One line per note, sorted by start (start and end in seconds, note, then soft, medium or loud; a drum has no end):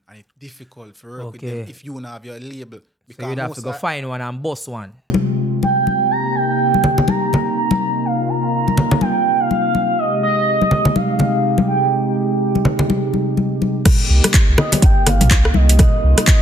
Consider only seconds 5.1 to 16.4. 5.10 9.95 C3 medium
5.10 6.08 G#3 medium
5.10 6.09 F4 medium
5.10 6.07 G4 medium
5.14 high conga medium
5.63 6.13 G5 loud
5.63 high conga medium
5.87 high conga medium
6.11 9.95 A#3 medium
6.11 9.95 D#4 medium
6.11 8.03 G4 medium
6.11 6.37 A#5 loud
6.35 7.10 G5 loud
6.74 high conga medium
6.84 low conga medium
6.98 low conga loud
7.08 7.56 A#5 loud
7.08 high conga medium
7.33 high conga medium
7.33 low conga medium
7.57 8.07 A#5 loud
7.71 high conga medium
8.05 9.96 F4 medium
8.05 8.31 F5 loud
8.29 9.03 A#5 loud
8.68 high conga medium
8.77 low conga medium
8.91 low conga loud
9.01 9.41 G5 loud
9.01 high conga medium
9.40 9.50 F5 medium
9.50 10.00 F5 loud
9.50 high conga medium
9.75 high conga medium
9.99 13.82 C3 medium
9.99 13.82 G#3 medium
9.99 13.82 D#4 medium
9.99 13.82 G4 medium
9.99 10.23 D#5 medium
10.23 10.97 D#5 medium
10.61 high conga medium
10.71 low conga medium
10.85 low conga loud
10.96 11.68 F5 medium
10.96 high conga medium
11.19 high conga medium
11.19 low conga medium
11.58 high conga medium
11.68 12.13 G5 medium
12.55 high conga medium
12.65 low conga medium
12.79 low conga medium
12.90 high conga medium
13.14 high conga medium
13.37 high conga medium
13.62 high conga medium
13.85 16.41 C3 medium
13.85 16.41 A#3 medium
13.85 16.41 D#4 medium
13.85 15.77 G4 medium
13.85 kick loud
13.85 cross-stick medium
13.85 closed hi-hat medium
13.85 mid tom medium
13.85 crash loud
13.85 high conga medium
14.10 14.20 C2 loud
14.24 cross-stick medium
14.24 closed hi-hat soft
14.24 high conga medium
14.34 kick loud
14.34 clap loud
14.34 closed hi-hat medium
14.48 14.55 C2 medium
14.58 14.84 D#5 loud
14.58 cross-stick medium
14.58 low conga loud
14.72 closed hi-hat soft
14.72 high conga medium
14.72 low conga loud
14.82 15.22 G1 loud
14.82 15.08 G5 loud
14.82 kick loud
14.82 closed hi-hat medium
15.06 15.57 F5 loud
15.06 cross-stick medium
15.06 closed hi-hat medium
15.06 low conga loud
15.21 15.51 C2 medium
15.21 closed hi-hat soft
15.21 mid tom medium
15.21 high conga medium
15.31 kick loud
15.31 clap loud
15.31 closed hi-hat medium
15.45 cross-stick medium
15.54 15.87 C2 medium
15.54 16.41 D#5 loud
15.54 high conga loud
15.69 closed hi-hat soft
15.78 16.41 F4 medium
15.78 kick loud
15.78 cross-stick loud
15.78 closed hi-hat medium
15.78 mid tom medium
15.78 high conga medium
16.03 16.14 C2 loud
16.17 cross-stick medium
16.17 closed hi-hat soft
16.17 high conga medium
16.27 kick loud
16.27 clap loud
16.27 closed hi-hat medium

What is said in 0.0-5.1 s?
And it's difficult for work with them if you don't have your label. So you'd have to go of- find one and boss one.